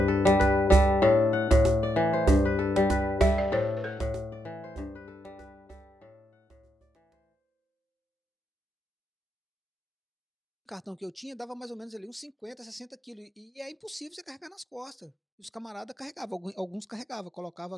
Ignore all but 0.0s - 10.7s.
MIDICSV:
0, 0, Header, 1, 4, 480
1, 0, Start_track
1, 0, Tempo, 623053
1, 1749, Time_signature, 4, 2, 24, 8
1, 8207, End_track
2, 0, Start_track
2, 0, Title_t, "Balafon"
2, 0, Program_c, 0, 12
2, 2472, Note_on_c, 0, 76, 104
2, 2596, Note_off_c, 0, 76, 0
2, 2606, Note_on_c, 0, 74, 88
2, 2704, Note_off_c, 0, 74, 0
2, 2719, Note_on_c, 0, 72, 91
2, 2902, Note_on_c, 0, 71, 55
2, 2912, Note_off_c, 0, 72, 0
2, 2949, Note_off_c, 0, 71, 0
2, 2959, Note_on_c, 0, 69, 77
2, 3404, Note_off_c, 0, 69, 0
2, 8207, End_track
3, 0, Start_track
3, 0, Title_t, "Kora"
3, 0, Program_c, 1, 46
3, 0, Note_on_c, 1, 43, 75
3, 0, Note_on_c, 1, 71, 59
3, 0, Note_on_c, 1, 74, 65
3, 64, Note_on_c, 1, 69, 61
3, 195, Note_on_c, 1, 55, 91
3, 302, Note_off_c, 1, 71, 0
3, 305, Note_on_c, 1, 71, 68
3, 335, Note_off_c, 1, 74, 0
3, 532, Note_off_c, 1, 55, 0
3, 539, Note_off_c, 1, 69, 0
3, 541, Note_on_c, 1, 55, 87
3, 542, Note_on_c, 1, 69, 77
3, 785, Note_off_c, 1, 69, 0
3, 786, Note_on_c, 1, 45, 88
3, 788, Note_on_c, 1, 69, 74
3, 826, Note_off_c, 1, 43, 0
3, 826, Note_off_c, 1, 55, 0
3, 1025, Note_on_c, 1, 78, 64
3, 1152, Note_off_c, 1, 45, 0
3, 1161, Note_on_c, 1, 45, 75
3, 1252, Note_off_c, 1, 71, 0
3, 1410, Note_on_c, 1, 74, 68
3, 1511, Note_on_c, 1, 52, 80
3, 1643, Note_on_c, 1, 72, 68
3, 1752, Note_on_c, 1, 43, 81
3, 1787, Note_off_c, 1, 45, 0
3, 1787, Note_off_c, 1, 52, 0
3, 1798, Note_off_c, 1, 78, 0
3, 1804, Note_off_c, 1, 69, 0
3, 1890, Note_on_c, 1, 71, 66
3, 1936, Note_off_c, 1, 72, 0
3, 1994, Note_on_c, 1, 69, 66
3, 2128, Note_on_c, 1, 55, 86
3, 2233, Note_off_c, 1, 71, 0
3, 2236, Note_on_c, 1, 71, 65
3, 2263, Note_off_c, 1, 74, 0
3, 2462, Note_off_c, 1, 55, 0
3, 2466, Note_off_c, 1, 69, 0
3, 2469, Note_on_c, 1, 69, 73
3, 2471, Note_on_c, 1, 55, 91
3, 2707, Note_off_c, 1, 69, 0
3, 2710, Note_on_c, 1, 69, 75
3, 2713, Note_on_c, 1, 45, 82
3, 2748, Note_off_c, 1, 43, 0
3, 2748, Note_off_c, 1, 55, 0
3, 2957, Note_on_c, 1, 78, 60
3, 3075, Note_off_c, 1, 45, 0
3, 3084, Note_on_c, 1, 45, 74
3, 3183, Note_off_c, 1, 71, 0
3, 3329, Note_on_c, 1, 74, 59
3, 3429, Note_on_c, 1, 52, 77
3, 3573, Note_on_c, 1, 72, 67
3, 3680, Note_on_c, 1, 43, 81
3, 3709, Note_off_c, 1, 45, 0
3, 3709, Note_off_c, 1, 52, 0
3, 3725, Note_off_c, 1, 69, 0
3, 3726, Note_off_c, 1, 78, 0
3, 3816, Note_on_c, 1, 71, 67
3, 3862, Note_off_c, 1, 72, 0
3, 3911, Note_on_c, 1, 69, 67
3, 4042, Note_on_c, 1, 55, 90
3, 4147, Note_off_c, 1, 71, 0
3, 4151, Note_on_c, 1, 71, 59
3, 4183, Note_off_c, 1, 74, 0
3, 4377, Note_off_c, 1, 55, 0
3, 4386, Note_off_c, 1, 69, 0
3, 4386, Note_on_c, 1, 55, 84
3, 4389, Note_on_c, 1, 69, 68
3, 4631, Note_off_c, 1, 69, 0
3, 4633, Note_on_c, 1, 45, 86
3, 4634, Note_on_c, 1, 69, 77
3, 4669, Note_off_c, 1, 43, 0
3, 4669, Note_off_c, 1, 55, 0
3, 4874, Note_on_c, 1, 78, 65
3, 4999, Note_off_c, 1, 45, 0
3, 5009, Note_on_c, 1, 45, 74
3, 5098, Note_off_c, 1, 71, 0
3, 5248, Note_on_c, 1, 74, 61
3, 5358, Note_on_c, 1, 52, 81
3, 5491, Note_on_c, 1, 72, 63
3, 5617, Note_off_c, 1, 78, 0
3, 5629, Note_off_c, 1, 45, 0
3, 5629, Note_off_c, 1, 52, 0
3, 5649, Note_off_c, 1, 69, 0
3, 6102, Note_off_c, 1, 74, 0
3, 6406, Note_off_c, 1, 72, 0
3, 8207, End_track
4, 0, Start_track
4, 0, Title_t, "Djembe"
4, 70, Note_on_c, 9, 62, 21
4, 147, Note_off_c, 9, 62, 0
4, 208, Note_on_c, 9, 62, 52
4, 285, Note_off_c, 9, 62, 0
4, 315, Note_on_c, 9, 62, 22
4, 315, Note_on_c, 9, 63, 63
4, 392, Note_off_c, 9, 62, 0
4, 392, Note_off_c, 9, 63, 0
4, 554, Note_on_c, 9, 64, 68
4, 631, Note_off_c, 9, 64, 0
4, 1165, Note_on_c, 9, 62, 61
4, 1165, Note_on_c, 9, 64, 64
4, 1242, Note_off_c, 9, 62, 0
4, 1242, Note_off_c, 9, 64, 0
4, 1272, Note_on_c, 9, 63, 69
4, 1349, Note_off_c, 9, 63, 0
4, 1514, Note_on_c, 9, 62, 24
4, 1591, Note_off_c, 9, 62, 0
4, 1752, Note_on_c, 9, 64, 72
4, 1829, Note_off_c, 9, 64, 0
4, 1998, Note_on_c, 9, 62, 21
4, 2075, Note_off_c, 9, 62, 0
4, 2129, Note_on_c, 9, 62, 44
4, 2206, Note_off_c, 9, 62, 0
4, 2234, Note_on_c, 9, 62, 22
4, 2234, Note_on_c, 9, 63, 73
4, 2312, Note_off_c, 9, 62, 0
4, 2312, Note_off_c, 9, 63, 0
4, 2473, Note_on_c, 9, 64, 76
4, 2550, Note_off_c, 9, 64, 0
4, 3084, Note_on_c, 9, 62, 54
4, 3084, Note_on_c, 9, 64, 52
4, 3161, Note_off_c, 9, 62, 0
4, 3161, Note_off_c, 9, 64, 0
4, 3191, Note_on_c, 9, 63, 61
4, 3268, Note_off_c, 9, 63, 0
4, 3429, Note_on_c, 9, 62, 19
4, 3506, Note_off_c, 9, 62, 0
4, 3667, Note_on_c, 9, 62, 19
4, 3667, Note_on_c, 9, 64, 60
4, 3744, Note_off_c, 9, 62, 0
4, 3744, Note_off_c, 9, 64, 0
4, 4046, Note_on_c, 9, 62, 40
4, 4123, Note_off_c, 9, 62, 0
4, 4154, Note_on_c, 9, 63, 60
4, 4231, Note_off_c, 9, 63, 0
4, 4391, Note_on_c, 9, 64, 59
4, 4468, Note_off_c, 9, 64, 0
4, 5008, Note_on_c, 9, 62, 51
4, 5008, Note_on_c, 9, 64, 55
4, 5085, Note_off_c, 9, 62, 0
4, 5085, Note_off_c, 9, 64, 0
4, 5111, Note_on_c, 9, 64, 42
4, 5188, Note_off_c, 9, 64, 0
4, 5246, Note_on_c, 9, 64, 45
4, 5323, Note_off_c, 9, 64, 0
4, 5352, Note_on_c, 9, 62, 55
4, 5429, Note_off_c, 9, 62, 0
4, 5486, Note_on_c, 9, 62, 57
4, 5563, Note_off_c, 9, 62, 0
4, 8207, End_track
0, 0, End_of_file